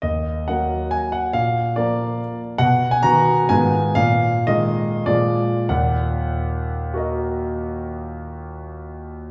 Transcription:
grand piano
0.02 D#2 D#5
0.48 F#3 A#3 A#4 F#5
0.91 G#5
1.12 F#5
1.33 A#2 F5
1.76 F3 A#3 A#4 D5
2.58 B2 F#5
2.91 G#5
3.03 D#3 B3 F#4 A#5
3.49 G#2 D#3 B3 F4 G#5
3.95 A#2 F5
4.47 D#3 G#3 F4 D#5
5.06 A#2 F3 G#3 F4 D5
5.69 D#2 A#2 F#5
6.94 F#4 A#4 D#5

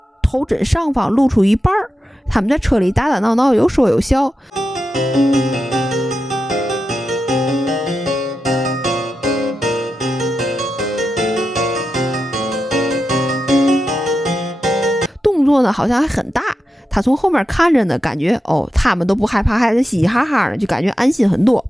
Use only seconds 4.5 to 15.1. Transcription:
harpsichord
Already playing: A#2
4.56 G4
4.75 F4
4.95 C3 E4
5.14 C#3
5.33 C3 G#4
5.53 A#2
5.72 C3 G4
5.91 A#4
6.11 G#4
6.30 G4
6.50 G#2 F4
6.70 G4
6.89 A#2 G#4
7.09 A#4
7.28 C3 G#4
7.48 C#3
7.67 D#3
7.87 F3
8.06 C#3 C#4
8.45 C3 D#4 F5
8.65 D#5
8.84 A#2 F4 C#5
9.23 G#2 C#4 C5
9.62 A#2 D#4 A#4
10.00 C3 G#4
10.20 A#4
10.39 A#2 C5
10.59 C#5
10.79 G#2 C5
10.98 A#4
11.17 A2 F4 A4
11.37 F#4
11.56 A#2 F4 C#5
11.75 D#4
11.94 C3 F4 C5
12.14 D#5
12.33 A2 C#5
12.52 C5
12.71 A#2 C#4 A#4
12.91 C5
13.09 C3 D#4 C#5
13.29 D#5
13.48 C#3 F4 C#5
13.68 F#4
13.87 D#3 G#4
14.06 A#4
14.25 F3 G#4
14.63 G3 A#4 C5
14.83 A#4
15.02 F3 G#4 C5

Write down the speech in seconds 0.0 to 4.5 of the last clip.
头枕上方，露出一半儿。他们在车里打打闹闹，有说有笑，